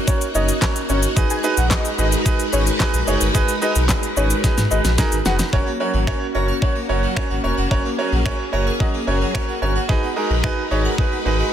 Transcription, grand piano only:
0.07 C#4 F#4 A#4 C#5
0.35 C#4 F#4 A#4 C#5
0.62 C#4 F#4 A#4 C#5
0.89 C#4 F#4 A#4 C#5
1.16 D#4 F#4 G#4 B4
1.44 D#4 F#4 G#4 B4
1.71 D#4 F#4 G#4 B4
1.98 D#4 F#4 G#4 B4
2.25 D#4 F#4 G#4 B4
2.53 D#4 F#4 G#4 B4
2.80 D#4 F#4 G#4 B4
3.07 D#4 F#4 G#4 C#5
3.34 D#4 F#4 G#4 B4
3.62 D#4 F#4 G#4 B4
3.89 D#4 F#4 G#4 B4
4.16 D#4 F#4 G#4 B4
4.44 D#4 F#4 G#4 B4
4.71 D#4 F#4 G#4 B4
4.98 D#4 F#4 G#4 A#4
5.26 D#4 F#4 G#4 B4
5.53 C#4 F#4 A#4 C#5
5.80 C#4 F#4 A#4 C#5
6.07 C#4 F#4 A#4 C#5
6.35 C#4 F#4 A#4 C#5
6.62 C#4 F#4 A#4 C#5
6.89 C#4 F#4 A#4 C#5
7.16 C#4 F#4 A#4 C#5
7.43 C#4 F#4 A#4 C#5
7.71 C#4 F#4 A#4 C#5
7.98 C#4 F#4 A#4 C#5
8.25 C#4 F#4 A#4 C#5
8.52 C#4 F#4 A#4 C#5
8.80 C#4 F#4 A#4 D#5
9.07 C#4 F#4 A#4 C#5
9.34 C#4 F#4 A#4 C#5
9.62 C#4 F#4 A#4 C#5
9.89 D#4 F#4 G#4 B4
10.16 D#4 F#4 G#4 A#4
10.43 D#4 F#4 G#4 B4
10.71 D#4 F#4 G#4 C#5
10.98 D#4 F#4 G#4 B4
11.25 D#4 F#4 G#4 B4

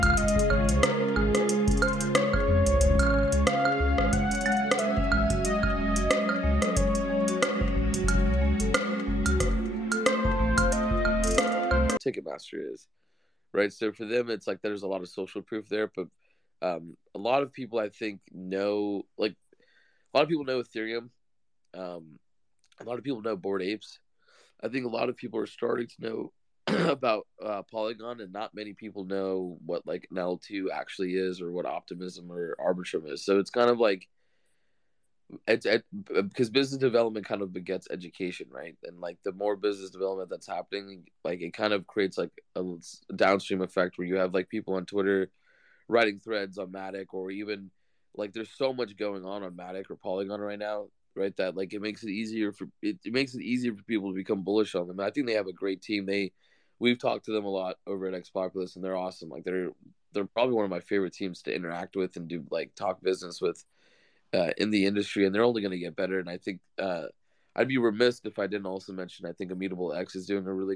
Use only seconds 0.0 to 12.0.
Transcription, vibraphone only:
0.03 F4
0.17 G#3
0.36 G#4
0.50 G#3
0.69 C5
0.83 G#3
1.02 C#4
1.16 G#3
1.35 F4
1.49 G#3
1.68 C#4
1.82 G#3
2.01 F4
2.15 G#3
2.34 G#4
2.48 G#3
2.67 C5
2.81 G#3
3.00 C#4
3.14 G#3
3.33 G#3
3.47 C#4
3.65 G#4
3.80 C#4
3.98 G#3
4.13 G#3
4.31 C#5
4.46 G#3
4.64 A4
4.79 G#3
4.97 C#4
5.12 G#3
5.30 F#4
5.45 G#3
5.63 C#4
5.78 G#3
5.96 F#4
6.11 G#3
6.29 C#5
6.44 G#3
6.62 A4
6.77 G#3
6.95 C#4
7.10 G#3
7.28 F#4
7.42 G#3
7.61 C#4
7.76 G#3
7.94 F#4
8.08 G#3
8.27 C#5
8.41 G#3
8.60 A4
8.74 G#3
8.93 C#4
9.07 G#3
9.26 F#4
9.40 A3
9.59 F4
9.73 A3
9.92 A4
10.06 A3
10.25 A5
10.39 A3
10.58 F5
10.72 A3
10.91 F4
11.05 A3
11.24 A4
11.38 A3
11.57 F4
11.71 A3
11.90 A4

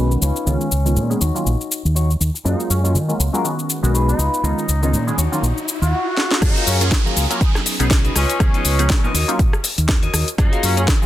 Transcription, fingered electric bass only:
Already playing: B1
0.22 C#2
0.46 C#2
0.71 C#2
0.96 A#2
1.21 D#2
1.46 A#1
1.85 D#2
2.20 D#2
2.45 F#2
2.70 F#2
2.95 D#3
3.19 C#2
3.83 B1
4.18 C#2
4.43 C#2
4.68 C#2
4.93 A#2
5.18 D#2
5.42 A#1
5.82 D#2
6.42 F#2
6.66 F#2
6.91 D#3
7.16 C#2
7.80 B1
8.15 C#2
8.40 C#2
8.65 C#2
8.90 A#2
9.14 D#2
9.39 A#1
9.78 D#2
10.13 D#2
10.38 F#2
10.63 F#2
10.88 D#3

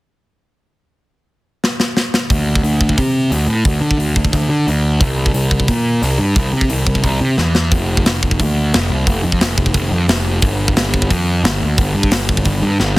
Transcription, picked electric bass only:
2.30 D2
2.63 D2
2.98 C3
3.31 D2
3.47 A2
3.65 D2
3.81 D3
3.97 D2
4.16 D2
4.33 D2
4.49 D3
4.67 D2
5.00 C2
5.34 C2
5.68 A#2
6.02 C2
6.18 G2
6.36 C2
6.53 C3
6.70 C2
6.87 C2
7.04 C2
7.21 C3
7.38 E2
7.72 F1
8.05 F1
8.39 D2
8.74 F1
8.90 C2
9.06 F1
9.24 F2
9.41 F1
9.58 F1
9.74 F1
9.91 F2
10.08 F1
10.42 G1
10.76 G1
11.10 F2
11.43 G1
11.61 D2
11.78 G1
11.94 G2
12.12 G1
12.29 G1
12.45 G1
12.62 G2
12.79 G1

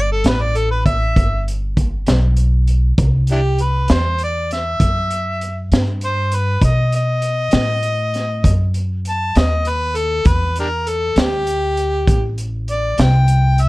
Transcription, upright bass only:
Already playing: G1
0.24 A1
1.16 G1
2.08 B1
2.98 C2
3.90 E2
4.80 F#2
5.72 G2
6.62 B2
7.53 A2
8.45 F#2
9.36 D#2
10.25 E2
11.16 D2
12.07 A1
12.99 C2

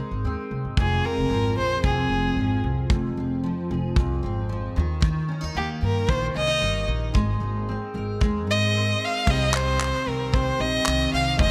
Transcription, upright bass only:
0.11 G#1
0.25 D#2
0.51 C2
0.65 G#1
0.77 F1
1.18 F1
1.30 G#1
1.57 A#1
1.84 C2
2.09 F1
2.36 G#1
2.64 C2
2.90 F1
3.17 F1
3.71 F1
3.96 C2
4.24 G#1
4.77 D#2
5.43 D#2
5.56 D#2
5.82 G2
6.09 A#1
6.36 C2
6.62 G1
6.88 A#1
7.15 G#1
7.41 G#1
7.94 G#1
8.21 D#2
8.48 G#2
9.27 C2
10.06 C2
10.60 A#1
10.87 C2
11.13 C2
11.40 F1

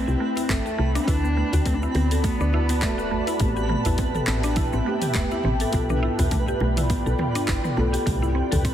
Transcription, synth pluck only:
0.07 G4
0.20 A3
0.37 E4
0.49 C4
0.66 A4
0.78 A3
0.95 D4
1.08 E4
1.24 B3
1.37 A3
1.54 F#4
1.67 A3
1.83 E4
1.96 B3
2.12 A4
2.24 A3
2.41 D4
2.54 E4
2.70 B3
2.82 A3
2.98 F#4
3.11 A3
3.28 E4
3.40 A3
3.57 G4
3.69 A3
3.86 E4
3.99 C4
4.16 A4
4.28 C4
4.44 D4
4.57 E4
4.73 C4
4.86 A3
5.03 G4
5.15 A3
5.32 E4
5.45 C4
5.61 A4
5.74 B3
5.90 D4
6.03 E4
6.19 B3
6.32 A3
6.48 G4
6.61 A3
6.78 E4
6.90 B3
7.06 A4
7.19 B3
7.35 D4
7.47 E4
7.64 B3
7.77 A3
7.93 G4
8.06 A3
8.22 E4
8.35 C4
8.52 A4
8.65 C4

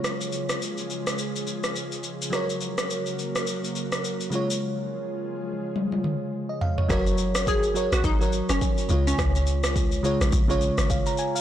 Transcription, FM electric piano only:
Already playing: C#3 G#3 F4 C#5
2.30 F#3 F#4 A#4
2.35 C#5
4.30 C#3 G#3 F4
4.35 C#5
6.49 D#5
6.61 F5
6.78 C#5
6.89 F#3 F#4 A#4 C#5
7.74 F#3 F#4 A#4 C#5
8.19 F#3 F#4 A#4 C#5
8.89 C#3 G#3 F4 C#5
10.03 C#3 G#3 F4 C#5
10.48 C#3 G#3 F4 C#5
10.90 F5
11.07 A#5
11.19 G#5
11.35 F5

